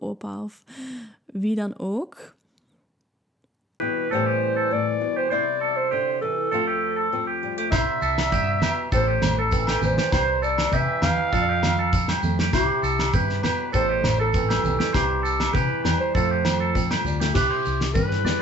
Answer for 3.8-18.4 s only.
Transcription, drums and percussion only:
7.72 kick, snare, low agogo, shekere
8.02 shekere
8.18 snare, low agogo
8.32 kick, low conga, shekere
8.62 snare, high conga, low conga, low agogo, shekere
8.92 kick, shekere
9.22 snare, high conga, low conga, low agogo, shekere
9.52 kick, shekere
9.67 snare, low agogo
9.82 low conga, shekere
9.97 snare, high conga
10.12 kick, snare, low agogo, shekere
10.43 shekere
10.58 snare, low agogo
10.72 kick, low conga, shekere
11.02 snare, high conga, low conga, low agogo, shekere
11.33 kick, shekere
11.63 snare, high conga, low conga, low agogo, shekere
11.93 kick, shekere
12.08 snare, high conga, low agogo
12.22 low conga, shekere
12.39 snare, high conga
12.53 kick, snare, low agogo, shekere
12.84 shekere
12.99 snare, low agogo
13.13 kick, low conga, shekere
13.30 snare
13.43 snare, high conga, low conga, low agogo, shekere
13.74 kick, shekere
14.04 snare, high conga, low conga, low agogo, shekere
14.34 kick, shekere
14.50 snare, high conga, low agogo
14.65 low conga, shekere
14.80 snare, high conga
14.94 kick, snare, low agogo, shekere
15.25 shekere
15.40 snare, low agogo
15.54 kick, low conga, shekere
15.85 snare, high conga, low conga, low agogo, shekere
16.15 kick, shekere
16.45 snare, low conga, low agogo, shekere
16.75 kick, shekere
16.91 snare, high conga, low agogo
17.05 low conga, shekere
17.21 snare, high conga
17.35 kick, snare, crash, shekere
17.65 shekere
17.81 snare
17.95 kick, low conga, shekere
18.11 snare
18.25 snare, high conga, low conga, shekere

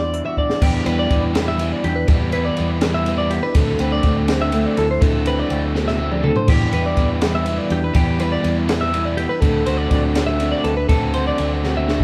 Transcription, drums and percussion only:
0.14 closed hi-hat
0.37 kick
0.50 snare
0.62 kick, crash
0.86 ride
1.10 kick, ride
1.35 snare, ride
1.59 ride
1.84 ride
2.08 kick, ride
2.32 ride
2.57 ride
2.81 snare, ride
3.06 ride
3.30 ride
3.55 kick, ride
3.79 ride
4.03 kick, ride
4.28 snare, ride
4.52 ride
4.77 ride
5.02 kick, ride
5.26 ride
5.50 ride
5.75 snare
5.88 snare
6.12 mid tom
6.24 mid tom
6.36 floor tom
6.48 kick, crash
6.73 ride
6.97 kick, ride
7.21 snare, ride
7.46 ride
7.70 ride
7.94 kick, ride
8.20 ride
8.44 ride
8.69 snare, ride
8.94 ride
9.18 ride
9.42 kick, ride
9.66 ride
9.91 kick, ride
10.15 snare, ride
10.40 ride
10.64 ride
10.89 kick, ride
11.14 ride
11.38 ride
11.64 snare
11.88 snare
12.00 kick

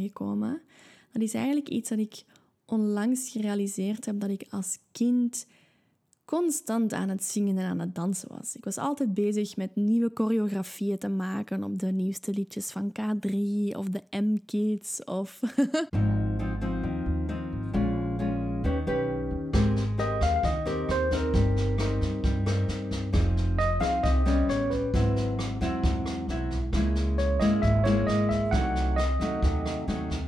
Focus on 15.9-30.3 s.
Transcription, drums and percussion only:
19.53 kick, cross-stick, snare
19.76 snare
19.99 snare
20.21 kick, cross-stick, snare
20.43 kick, snare
20.66 snare
20.89 cross-stick, snare
21.11 kick, snare
21.34 kick, snare
21.56 snare
21.78 cross-stick, snare
22.01 kick, snare
22.24 kick, snare
22.46 cross-stick, snare
22.68 snare
22.91 kick, snare
23.13 kick, cross-stick, snare
23.37 snare
23.59 snare
23.81 kick, cross-stick, snare
24.04 kick, snare
24.26 snare
24.49 cross-stick, snare
24.71 kick, snare
24.94 kick, snare
25.16 snare
25.39 cross-stick, snare
25.61 kick, snare
25.83 kick, snare
26.06 cross-stick, snare
26.29 snare
26.51 kick, snare
26.73 kick, cross-stick, snare
26.95 snare
27.18 snare
27.40 kick, cross-stick, snare
27.63 kick, snare
27.86 snare
28.08 cross-stick, snare
28.30 kick, snare
28.53 kick, snare
28.76 snare
28.98 cross-stick, snare
29.20 kick, snare
29.43 kick, snare
29.66 cross-stick, snare
29.88 snare
30.10 kick, snare

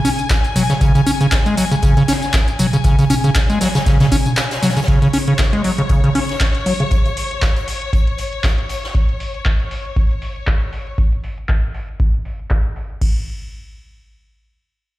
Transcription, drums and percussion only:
0.05 closed hi-hat, open hi-hat, tambourine
0.19 closed hi-hat, tambourine
0.30 kick, snare, clap, closed hi-hat, tambourine
0.44 closed hi-hat, tambourine
0.56 closed hi-hat, open hi-hat, mid tom, tambourine
0.70 snare, closed hi-hat, tambourine
0.81 kick, closed hi-hat, tambourine
0.95 closed hi-hat, tambourine
1.06 closed hi-hat, open hi-hat, tambourine
1.21 closed hi-hat, tambourine
1.32 kick, snare, clap, closed hi-hat, tambourine
1.46 closed hi-hat, tambourine
1.57 closed hi-hat, open hi-hat, tambourine
1.71 closed hi-hat, tambourine
1.82 kick, closed hi-hat, tambourine
1.97 closed hi-hat, tambourine
2.08 snare, closed hi-hat, open hi-hat, tambourine
2.22 snare, closed hi-hat, tambourine
2.33 kick, snare, clap, closed hi-hat, tambourine
2.48 closed hi-hat, tambourine
2.59 closed hi-hat, open hi-hat, mid tom, tambourine
2.73 closed hi-hat, tambourine
2.84 kick, closed hi-hat, tambourine
2.99 closed hi-hat, tambourine
3.10 closed hi-hat, open hi-hat, mid tom, tambourine
3.24 closed hi-hat, tambourine
3.35 kick, snare, clap, closed hi-hat, tambourine
3.50 closed hi-hat, tambourine
3.61 snare, closed hi-hat, open hi-hat, tambourine
3.75 snare, closed hi-hat, tambourine
3.86 kick, snare, closed hi-hat, tambourine
4.00 snare, closed hi-hat, mid tom, tambourine
4.12 kick, closed hi-hat, open hi-hat, tambourine
4.26 closed hi-hat, mid tom, tambourine
4.37 snare, clap, closed hi-hat, tambourine
4.51 snare, closed hi-hat, tambourine
4.62 snare, closed hi-hat, open hi-hat, mid tom, tambourine
4.69 snare, closed hi-hat
4.77 closed hi-hat, tambourine
4.82 snare, closed hi-hat
4.88 kick, closed hi-hat
5.02 closed hi-hat
5.13 closed hi-hat, open hi-hat
5.28 closed hi-hat
5.39 kick, snare, clap, closed hi-hat
5.53 closed hi-hat
5.64 closed hi-hat, open hi-hat
5.78 closed hi-hat
5.89 kick, closed hi-hat
6.04 closed hi-hat
6.15 open hi-hat
6.29 snare, closed hi-hat
6.40 kick, snare, clap, closed hi-hat
6.55 closed hi-hat
6.66 closed hi-hat, open hi-hat
6.80 closed hi-hat
6.91 kick, closed hi-hat
7.06 closed hi-hat
7.17 closed hi-hat, open hi-hat
7.31 closed hi-hat
7.42 kick, snare, clap, closed hi-hat
7.56 closed hi-hat
7.68 closed hi-hat, open hi-hat
7.82 closed hi-hat
7.93 kick, closed hi-hat
8.07 closed hi-hat
8.18 closed hi-hat, open hi-hat
8.33 closed hi-hat
8.44 kick, snare, clap, closed hi-hat
8.58 closed hi-hat
8.69 closed hi-hat, open hi-hat
8.83 snare, closed hi-hat
8.95 kick, closed hi-hat
9.09 closed hi-hat
9.20 open hi-hat
9.34 closed hi-hat
9.45 kick, clap, closed hi-hat
9.60 closed hi-hat
9.71 open hi-hat
9.85 closed hi-hat
9.96 kick, closed hi-hat
10.11 closed hi-hat
10.22 open hi-hat
10.36 closed hi-hat
10.47 kick, clap, closed hi-hat
10.61 closed hi-hat
10.73 open hi-hat
10.87 closed hi-hat
10.98 kick, closed hi-hat
11.12 closed hi-hat
11.24 open hi-hat
11.38 closed hi-hat
11.49 kick, clap, closed hi-hat
11.63 closed hi-hat
11.74 open hi-hat
11.88 closed hi-hat
12.00 kick, closed hi-hat
12.14 closed hi-hat
12.25 open hi-hat
12.39 closed hi-hat
12.50 kick, clap, closed hi-hat
12.65 closed hi-hat
12.76 open hi-hat
12.90 closed hi-hat
13.02 kick, crash

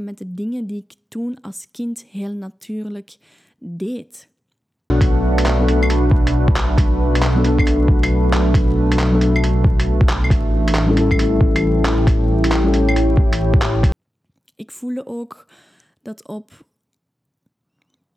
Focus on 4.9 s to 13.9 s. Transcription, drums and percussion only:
5.01 kick, closed hi-hat
5.38 closed hi-hat
5.46 clap, closed hi-hat
5.68 closed hi-hat
5.83 claves
5.90 closed hi-hat
6.11 kick
6.27 closed hi-hat
6.48 kick
6.56 clap, closed hi-hat
6.78 kick, closed hi-hat
7.15 closed hi-hat
7.22 clap, closed hi-hat
7.44 closed hi-hat
7.59 kick, claves
7.67 closed hi-hat
7.88 kick
8.03 closed hi-hat, claves
8.33 clap, closed hi-hat
8.54 kick, closed hi-hat
8.92 closed hi-hat
8.99 clap, closed hi-hat
9.21 closed hi-hat
9.36 claves
9.44 closed hi-hat
9.64 kick
9.80 closed hi-hat
10.01 kick
10.09 clap, closed hi-hat
10.24 claves
10.30 kick, closed hi-hat
10.68 closed hi-hat
10.75 clap, closed hi-hat
10.97 closed hi-hat
11.11 kick, claves
11.19 closed hi-hat
11.41 kick
11.56 closed hi-hat, claves
11.85 clap, closed hi-hat
12.07 kick, closed hi-hat
12.44 closed hi-hat
12.52 clap, closed hi-hat
12.74 closed hi-hat
12.89 claves
12.96 closed hi-hat
13.17 kick
13.33 closed hi-hat
13.54 kick
13.62 clap, closed hi-hat
13.83 kick, closed hi-hat

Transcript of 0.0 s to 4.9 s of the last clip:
met de dingen die ik toen als kind heel natuurlijk deed.